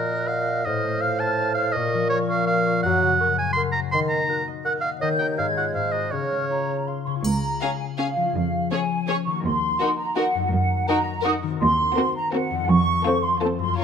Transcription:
Already playing: A#2 A#3 F#4 A#4 D#5 F#6
0.11 D#5
0.28 F5 F#5
0.47 D#5
0.65 A2 C5 D#5 F6
0.84 A3
1.01 F4 F5
1.20 C5 A5
1.40 F5
1.54 C5 F5
1.72 A#2 A#4 D#5 C#6
1.94 F3
2.10 F4 C#5
2.30 C#5 F5
2.47 F5
2.65 C#5
2.83 F#2 F#3 F#5
3.02 C#3
3.20 F#4 A#4 C#6
3.38 C#5 G#5
3.53 A#4 F#5 C6 C#6
3.72 C#5 A#5
3.92 D#3 C6
4.09 A#3 A#5
4.29 F#4 A#4 F#6
4.47 D#5
4.65 A#4 F#5 F#6
4.81 D#5 F5
5.00 D#3 C#5 D#5 G6
5.19 G4 A#4 G5
5.37 G#2 G#3 C#5 F5 G#6
5.57 F4 G#4 F#5
5.73 G#2 C5 F5 F#6
5.92 F#4 A#4 D#5
6.11 C#3 C#5 F6
6.32 G#3
6.50 F4 A#5
6.69 C#5
6.88 F5 C6
7.06 C#3 C#5 C6 C#6
7.11 C#4
7.16 F4
7.20 G#4
7.24 C#2 A#5, triangle
7.61 C#4 G#4 F5
7.79 G#5
7.97 C#4 G#4 F5
8.16 F3
8.21 C#4
8.25 F4
8.30 G#4
8.35 F2 F5
8.72 C#4 G#4 C#5 G#5
9.07 C#4 G#4 C#5 C#6
9.26 D#3 C#6
9.31 A#3
9.36 F#4
9.40 D#2 A#4
9.44 C6
9.80 D#4 F#4 A#4
9.98 A#5
10.15 D#4 F#4 A#4 F#5
10.35 F#2
10.39 D#4
10.44 F#4
10.48 A#4
10.52 F#2 F#5
10.88 D#4 F#4 A#4 A#5
11.22 D#4 F#4 A#4 D#6
11.43 D#3
11.47 C4
11.52 F#4
11.56 A#4
11.61 D#2 C6
11.97 C4 F#4 A#4
12.15 A#5
12.33 C4 F#4 A#4 F#5
12.51 F2
12.55 C4
12.60 F4
12.64 A4
12.68 F2 C#6
13.05 C4 F4 A4
13.23 C6
13.41 C4 F4 A4 A5
13.59 F#2 C6
13.63 A#3
13.68 F4
13.73 C#5
13.77 F#2 A#3 F4 C#5 A#5

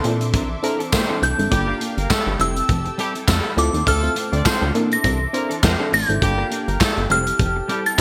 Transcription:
Already playing: A4 C6 D6
0.04 A#2 E3 C4 D4 E4 A4 E5, closed hi-hat
0.20 muted clean electric guitar stroke, closed hi-hat
0.33 A#1 E3 C4 D4 A#4, kick, closed hi-hat
0.50 muted clean electric guitar stroke
0.63 A#3 C4 D4 E4 A4 A#4, muted clean electric guitar stroke, closed hi-hat
0.79 E3 C4 D4 A4, closed hi-hat
0.92 A#2 C4 E4 A4 C5, kick, snare, clap, tambourine
1.09 E3 C4 D4 E4 A4
1.22 C2 E3 C4 D4 A4 G6, closed hi-hat
1.38 G#1 C4 D4 E4 A4, muted clean electric guitar stroke, closed hi-hat
1.51 G1 G3 A#3 D4 F4 G4 A4 F5 G5, muted clean electric guitar stroke, kick, closed hi-hat
1.67 A#3 D4 F4 A#4
1.80 A#3 D4 F4 A#4, closed hi-hat
1.97 G1 A#3 A#4, muted clean electric guitar stroke, closed hi-hat
2.10 A3 A4, muted clean electric guitar stroke, kick, snare, clap, tambourine
2.26 G1, muted clean electric guitar stroke
2.39 F1 G3 C4 E4 G4 A4 C5 A5 E6, closed hi-hat
2.56 muted clean electric guitar stroke, closed hi-hat
2.69 F1, muted clean electric guitar stroke, kick, closed hi-hat
2.85 muted clean electric guitar stroke, closed hi-hat
2.98 G3 C4 E4 G4 A4, closed hi-hat
3.14 G3 C4 E4 A4, closed hi-hat
3.27 F2 A3 A4, muted clean electric guitar stroke, kick, snare, clap, tambourine
3.44 muted clean electric guitar stroke
3.56 D2 A3 C4 E4 F4 A4 C6 D6, closed hi-hat
3.73 D#2 A3 C4 F4 A4, closed hi-hat
3.86 D2 A3 C4 F4 A4 F6, kick, closed hi-hat
4.02 C4 E4 F4 A4, muted clean electric guitar stroke, closed hi-hat
4.15 A3 C4 F4 C5, closed hi-hat
4.32 D2 A3 C4 D4 F4 C5 D5, closed hi-hat
4.45 C4 E4 F4 A4 C5, muted clean electric guitar stroke, kick, snare, clap, tambourine
4.61 D2 A3 C4 F4 A4
4.74 A#2 E3 C4 D4 E4 A4 E5, closed hi-hat
4.91 A#6, muted clean electric guitar stroke, closed hi-hat
5.03 C2 E3 C4 D4 A#4, kick, closed hi-hat
5.20 muted clean electric guitar stroke
5.33 A#3 C4 D4 E4 A#4 C5, muted clean electric guitar stroke, closed hi-hat
5.49 E3 C4 D4 A4, closed hi-hat
5.62 F2 C4 E4 A#4 C5, muted clean electric guitar stroke, kick, snare, clap, tambourine
5.79 E3 C4 D4 E4 A4
5.92 A1 E3 C4 D4 A4 G6, open hi-hat
6.08 G#1 C4 D4 E4 A4, muted clean electric guitar stroke, closed hi-hat
6.21 G1 G3 A#3 D4 F4 G4 A4 F5 G5, muted clean electric guitar stroke, kick, closed hi-hat
6.37 A#3 D4 F4 A#4
6.50 A#3 D4 F4 A#4, closed hi-hat
6.67 G1 A#3 A#4, muted clean electric guitar stroke, closed hi-hat
6.80 A3 A4, muted clean electric guitar stroke, kick, snare, clap, tambourine
6.97 G1, muted clean electric guitar stroke, closed hi-hat
7.09 F1 G3 C4 E4 G4 A4 C5 A5 F6, closed hi-hat
7.26 muted clean electric guitar stroke, closed hi-hat
7.39 F1, muted clean electric guitar stroke, kick, closed hi-hat
7.56 muted clean electric guitar stroke
7.68 G3 C4 E4 G4 A4, closed hi-hat
7.85 G3 C4 E4 A4 A6, closed hi-hat

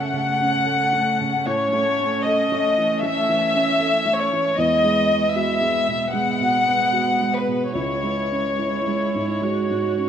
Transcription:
Already playing: F#2 C#3 A3 C#4 A4 F#5
0.13 C#3
0.40 C#4
0.66 A4
0.93 A3
1.21 C#3
1.46 A2 C#4 C#5
1.73 A3
1.99 C#4
2.26 A4 D#5
2.52 A3
2.78 E3
3.03 A3 E5
3.29 E3
3.54 C#4
3.80 A4
4.05 A3
4.19 C#5
4.32 E3
4.58 E2 G#3 B3 D#5
4.84 G#3
5.10 B3
5.35 G#3 B3 F#4 E5
5.61 G#3
5.88 B2
6.13 G#3 B3 F#5
6.40 B2
6.66 B3
6.93 F#4
7.20 G#3
7.34 B4
7.48 B2
7.75 C#2 G#3 E4 C#5
8.03 G#3
8.31 C#4
8.59 E4
8.86 G#3
9.14 G#2
9.41 G#3 F#4
9.70 G#2
9.97 C#4

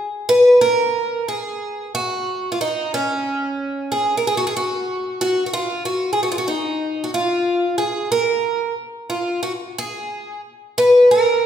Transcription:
0.29 B4
0.61 A#4
1.28 G#4
1.95 F#4
2.52 F4
2.61 D#4
2.94 C#4
3.92 G#4
4.17 A#4
4.27 G#4
4.37 F#4
4.47 G#4
4.57 F#4
5.21 F#4
5.46 F#4
5.53 F4
5.85 F#4
6.13 G#4
6.23 F#4
6.32 F4
6.38 F#4
6.48 D#4
7.04 F#4
7.14 F4
7.78 G#4
8.12 A#4
9.10 F4
9.43 F#4
9.78 G#4
10.78 B4
11.11 A#4

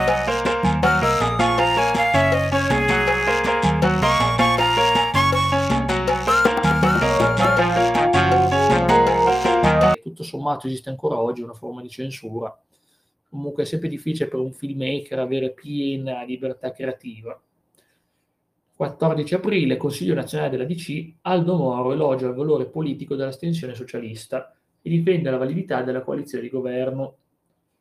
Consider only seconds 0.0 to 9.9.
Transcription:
Already playing: C2 F#3 F#4 D#5 F#5
0.08 cowbell, high conga, low agogo, long guiro
0.27 A#3 A#4 C5, high conga
0.45 A#3 A#4 C5, cowbell, high conga, low timbale, low agogo, short guiro
0.63 D#2, low conga, low agogo, short guiro
0.83 F#3 F#4 F#5 F6, cowbell, high conga, low conga, low agogo, long guiro
1.02 C2 A#3 A#4 D#5 E6, high conga
1.20 A#1 D#6, cowbell, high conga, low timbale, low agogo, short guiro
1.39 F3 F4 F5 C#6, high conga, low agogo, short guiro
1.57 F3 F4 F5 A#5, cowbell, high conga, low agogo, long guiro
1.76 A#3 A#4 C#5 G#5, high conga
1.94 F5, cowbell, high conga, low timbale, low agogo, short guiro
2.13 F#1 C#4 C#5 E5, high conga, low agogo, short guiro
2.32 D#5, cowbell, high conga, long guiro
2.51 C#4 C#5, high conga, low agogo
2.70 C2 G#4, cowbell, high conga, low timbale, low agogo, short guiro
2.88 F#3 F#4 F#5, cowbell, high conga, short guiro
3.07 cowbell, high conga, low agogo, long guiro
3.26 A#3 A#4 C5, high conga
3.44 A#3 A#4 C5, cowbell, high conga, low timbale, low agogo, short guiro
3.62 D#2, low conga, low agogo, short guiro
3.82 F#3 F#4 F#5, cowbell, high conga, low conga, low agogo, long guiro
4.01 C2 A#3 A#4 D#5 C#6, high conga
4.19 A#1, cowbell, high conga, low timbale, low agogo, short guiro
4.38 F3 F4 F5 C#6, high conga, low agogo, short guiro
4.57 F3 F4 F5 A#5, cowbell, high conga, low agogo, long guiro
4.76 A#3 A#4 C#5, high conga
4.95 cowbell, high conga, low timbale, low agogo, short guiro
5.14 F#1 C#4 C#5 C#6, high conga, low agogo, short guiro
5.32 C#6, cowbell, high conga, long guiro
5.52 C#4 C#5, high conga, low agogo
5.69 C2, cowbell, high conga, low timbale, low agogo, short guiro
5.88 F#3 F#4 F#5, cowbell, high conga, short guiro
6.07 cowbell, high conga, low agogo, long guiro
6.26 A#3 A#4 C5 F6, high conga
6.44 A#3 A#4 C5, cowbell, high bongo, high conga, high timbale, low agogo, short guiro
6.57 high bongo
6.63 D#2 F6, low conga, low agogo, short guiro
6.71 high bongo
6.81 F#3 F#4 F#5 F6, cowbell, high bongo, high conga, low conga, low agogo, long guiro
6.95 low bongo
7.01 C2 A#3 A#4 C#5 D#5 C#6, high conga, low timbale
7.19 A#1 F6, cowbell, low bongo, low timbale, low agogo, short guiro
7.37 F3 F4 F5 F6, low conga, low timbale, low agogo, short guiro
7.44 low bongo
7.56 F3 F4 F5, cowbell, high conga, low agogo, long guiro
7.76 A#3 F4 A#4 C#5 F5, high conga
7.94 D#3, cowbell, high conga, low timbale, low agogo, short guiro
8.13 F#1 F3 C#4 F#4 C#5 F#5, high conga, low agogo, short guiro
8.32 cowbell, high conga, long guiro
8.51 C#4 G#4 C#5 G#5, high conga, low agogo
8.69 C2 F3, cowbell, high conga, low timbale, low agogo, short guiro
8.89 G#3 G#4 A#4 F#5 A#5, cowbell, high conga, short guiro
9.07 cowbell, high conga, low agogo, long guiro
9.26 A#3 F#4 A#4 C5 F#5, high conga
9.44 A#3 F4 A#4 C5 F5, cowbell, high conga, low timbale, low agogo, short guiro
9.63 D#2 D#3 D#5 D#6, low conga, low agogo, short guiro
9.81 F#3 F#4 D#5 F#5 D#6, cowbell, high conga, low conga, low agogo, long guiro

